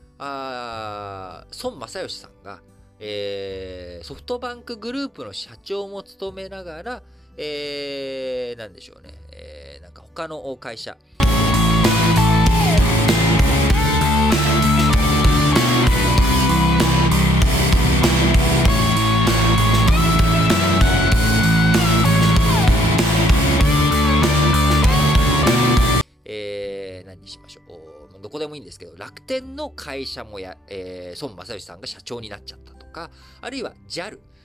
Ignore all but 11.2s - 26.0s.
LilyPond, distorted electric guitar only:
\new Staff \with { instrumentName = "Distorted electric guitar" } { \time 4/4 \key a \major \tempo 4 = 97 <a, cis' gis'>8 e8 e8 a8 gis'8 cis'8 gis'8 cis'8 | d8 a8 d8 a8 fis'8 d'8 fis'8 d'8 | c8 e8 e8 g8 e'8 b8 e'8 b8 | a,8 e8 e8 gis8 e'8 cis'8 e'8 cis'8 |
a,8 e8 e8 gis8 e'8 cis'8 e'8 cis'8 | d8 a8 d8 a8 fis'8 d'8 fis'8 d'8 | }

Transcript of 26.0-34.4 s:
えー、何にしましょう。どこでもいいんですけど、楽天の会社もや、えー、孫正義さんが社長になっちゃったとか、あるいは JAL、